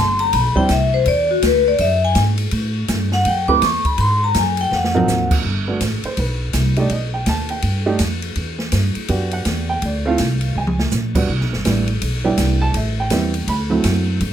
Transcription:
Already playing: G1 C6
0.19 A#5, ride
0.33 B1 B5, kick, ride
0.56 G3 C4 D4 E4 C5 G5, muted upright bass stroke, kick
0.69 C2 E5, snare, hi-hat pedal, ride
0.94 C5
1.06 E2 D5, kick, ride
1.31 F#4
1.42 D2 B4, kick, snare, hi-hat pedal, ride
1.68 D5
1.78 F#2 E5, kick, ride
2.05 G#5
2.15 G#2, kick, snare, hi-hat pedal, ride
2.38 ride
2.51 A2, kick, ride
2.88 G2, kick, snare, hi-hat pedal, ride
3.12 F#5, snare
3.25 F#2 G5, kick, ride
3.48 A3 C4 E4 G4 B4 D6, kick
3.62 E2 C#6, kick, snare, hi-hat pedal, ride
3.85 B5, muted upright bass stroke, kick, ride
3.98 G#2 C6, kick, ride
4.24 A#5
4.34 F#2, kick, snare, hi-hat pedal, ride
4.38 G#5
4.57 G5, ride
4.71 F2 F#5, snare
4.84 snare
4.94 F3 F#3 C4 D#4 A#4, floor tom
5.08 D#2, snare, hi-hat pedal
5.31 kick, crash
5.45 G1, kick
5.68 A3 B3 D4 F#4
5.81 A1, kick, snare, hi-hat pedal, ride
6.04 C5, muted upright bass stroke, ride
6.17 B1 B4, kick, ride
6.53 C2, kick, snare, hi-hat pedal, ride
6.76 A3 D4 D#4 G4 D5, ride
6.89 B1 D#5, kick, ride
7.14 G5
7.26 D#2 A5, kick, snare, hi-hat pedal, ride
7.49 G5, ride
7.62 G2, kick, ride
7.86 A3 D4 D#4 G4
7.99 F2, kick, snare, hi-hat pedal, ride
8.22 ride
8.36 E2, kick, ride
8.59 snare
8.72 G2, kick, snare, hi-hat pedal, ride
8.95 muted upright bass stroke, ride
9.08 F#2 B3 D4 F#4 G4, kick, ride
9.31 F#5, ride
9.45 E2, kick, snare, hi-hat pedal, ride
9.69 G5
9.82 D2 D5, kick, ride
10.05 A3 C4 E4 F4 F5
10.18 C2, kick, snare, hi-hat pedal, ride
10.41 ride
10.55 C#2 G#5
10.67 mid tom
10.79 snare
10.91 A#1, snare, hi-hat pedal
11.15 G3 B3 D4 F#4, kick, crash
11.28 C2
11.41 B1, snare
11.53 G1, snare
11.65 A1 G3 B3 D4 E4, kick, snare, hi-hat pedal, ride
11.88 ride
12.02 B1, kick, ride
12.24 G3 B3 D4 E4 G5
12.38 C2, kick, snare, hi-hat pedal, ride
12.62 A5
12.74 A1 E5, kick, ride
13.00 G5
13.10 E2 G3 B3 C4 E4, kick, snare, hi-hat pedal, ride
13.34 ride
13.47 D2 B5, kick, ride
13.70 F#3 A3 C4 E4
13.84 F#2, kick, snare, hi-hat pedal, ride
14.20 G2, kick, ride

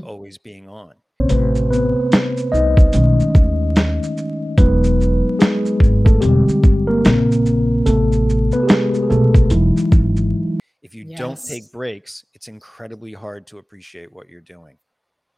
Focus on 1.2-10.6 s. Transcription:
Already playing: C#3 A#3 C4 C#4 C5 C#5
1.29 A1 C3 A3 B4, closed hi-hat, shaker
1.55 shaker
1.71 B3 B4, shaker
2.12 snare, closed hi-hat, shaker
2.37 shaker
2.52 C2 D#4 D#5, shaker
2.77 kick, shaker
2.93 B1 D#3 G#3 A3 C#4, closed hi-hat, shaker
3.20 muted upright bass stroke, shaker
3.35 D#2, kick, shaker
3.76 snare, closed hi-hat, shaker
4.03 shaker
4.17 shaker
4.58 E1 F#3 G#3 B3 D#4 B4, kick, closed hi-hat, shaker
4.84 shaker
5.01 shaker
5.39 G#3 G#4, snare, closed hi-hat, shaker
5.66 shaker
5.80 G#1, kick, shaker
6.05 A3 A4, kick, shaker
6.21 E1 D3 G3 G#3 C4 G4, closed hi-hat, shaker
6.48 muted upright bass stroke, shaker
6.64 G1, kick, shaker
6.87 A#3 A#4
7.04 A#1 C#3 A#3 C4, snare, closed hi-hat, shaker
7.32 shaker
7.46 shaker
7.86 A1 C3 A3 B3 A4, closed hi-hat, shaker
8.12 shaker
8.30 shaker
8.52 B3 B4, shaker
8.63 G4
8.68 G#3 G#4, snare, closed hi-hat, shaker
8.94 shaker
9.03 G#4
9.10 B1 A3 A4, shaker
9.34 kick, shaker
9.50 E1 E3 F#3 G#3 D#4 E4, closed hi-hat, shaker
9.76 muted upright bass stroke, shaker
9.92 G#1, kick, shaker
10.17 shaker

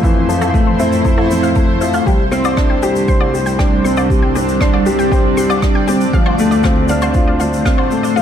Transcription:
Already playing: F2 F3 A3 C4 E4 C5
0.03 E3 E4, kick, shaker
0.29 F3 A4, shaker
0.41 A4, low woodblock, shaker
0.54 A3, kick, shaker
0.67 C5
0.80 C4 E4, shaker
0.92 shaker
1.05 E4 A4, kick, shaker
1.18 A4, low woodblock
1.30 C4, shaker
1.43 F5, shaker
1.56 A3 A4, kick, shaker
1.81 F3 E5, shaker
1.94 F5, low woodblock, shaker
2.06 C2 G3 C4 D4 G4, kick, shaker
2.32 C4 C6, shaker
2.45 D5, low woodblock, shaker
2.57 D4, kick, cross-stick, shaker
2.70 G5
2.82 G4, shaker
2.96 shaker
3.08 C5 C6, kick, shaker
3.20 D5, low woodblock
3.33 G4, shaker
3.46 G5, shaker
3.59 D4 G4, kick, cross-stick, shaker
3.84 C4 C6, shaker
3.97 D5, low woodblock, shaker
4.10 G3 D5, kick, shaker
4.22 G5
4.35 C4 G4, shaker
4.49 shaker
4.61 D4 C6, kick, cross-stick, shaker
4.74 D5, low woodblock
4.86 G4, shaker
4.99 G5, shaker
5.12 G4 C5, kick, shaker
5.37 G4 C6, shaker
5.50 D5, low woodblock, shaker
5.62 D4, kick, cross-stick, shaker
5.75 G5
5.88 C4 G4, shaker
6.01 shaker
6.13 D2 F3 A3 D4 F4 C5 F5, kick, shaker
6.26 C5, low woodblock
6.39 A3, shaker
6.51 D5, shaker
6.63 C4 F4, kick, cross-stick, shaker
6.88 D4 F5, shaker
7.02 C5, low woodblock, shaker
7.14 F4, kick, shaker
7.28 D5
7.40 D4 F4, shaker
7.53 shaker
7.65 C4 F5, kick, cross-stick, shaker
7.78 C5, low woodblock
7.91 A3, shaker
8.03 D5, shaker
8.16 F3 F4, shaker

